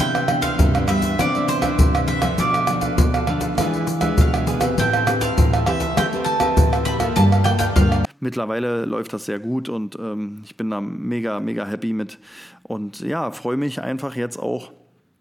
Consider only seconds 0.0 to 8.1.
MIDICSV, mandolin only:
0, 0, Header, 1, 2, 480
1, 0, Start_track
1, 0, Key_signature, 0, "major"
1, 0, Tempo, 597610
1, 1915, Time_signature, 4, 2, 24, 8
1, 6471, End_track
2, 0, Start_track
2, 0, Title_t, "Mandolin"
2, 0, Program_c, 0, 25
2, 0, Note_on_c, 0, 79, 92
2, 331, Note_off_c, 0, 79, 0
2, 340, Note_on_c, 0, 77, 90
2, 681, Note_off_c, 0, 77, 0
2, 714, Note_on_c, 0, 76, 87
2, 960, Note_off_c, 0, 76, 0
2, 967, Note_on_c, 0, 74, 83
2, 1184, Note_off_c, 0, 74, 0
2, 1195, Note_on_c, 0, 72, 85
2, 1668, Note_on_c, 0, 76, 83
2, 1689, Note_off_c, 0, 72, 0
2, 1919, Note_off_c, 0, 76, 0
2, 1925, Note_on_c, 0, 74, 78
2, 2849, Note_off_c, 0, 74, 0
2, 3380, Note_on_c, 0, 77, 67
2, 3847, Note_off_c, 0, 77, 0
2, 3850, Note_on_c, 0, 79, 84
2, 4184, Note_off_c, 0, 79, 0
2, 4187, Note_on_c, 0, 77, 89
2, 4526, Note_off_c, 0, 77, 0
2, 4555, Note_on_c, 0, 76, 78
2, 4798, Note_off_c, 0, 76, 0
2, 4801, Note_on_c, 0, 79, 94
2, 4865, Note_off_c, 0, 79, 0
2, 5016, Note_on_c, 0, 81, 89
2, 5473, Note_off_c, 0, 81, 0
2, 5504, Note_on_c, 0, 83, 98
2, 5570, Note_off_c, 0, 83, 0
2, 5750, Note_on_c, 0, 81, 97
2, 5815, Note_off_c, 0, 81, 0
2, 5978, Note_on_c, 0, 79, 89
2, 6019, Note_off_c, 0, 79, 0
2, 6094, Note_on_c, 0, 79, 90
2, 6134, Note_off_c, 0, 79, 0
2, 6231, Note_on_c, 0, 77, 72
2, 6471, Note_off_c, 0, 77, 0
2, 6471, End_track
0, 0, End_of_file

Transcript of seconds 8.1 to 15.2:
Mittlerweile läuft das sehr gut und ähm, ich bin da mega, mega happy mit. Und ja, freue mich einfach jetzt auch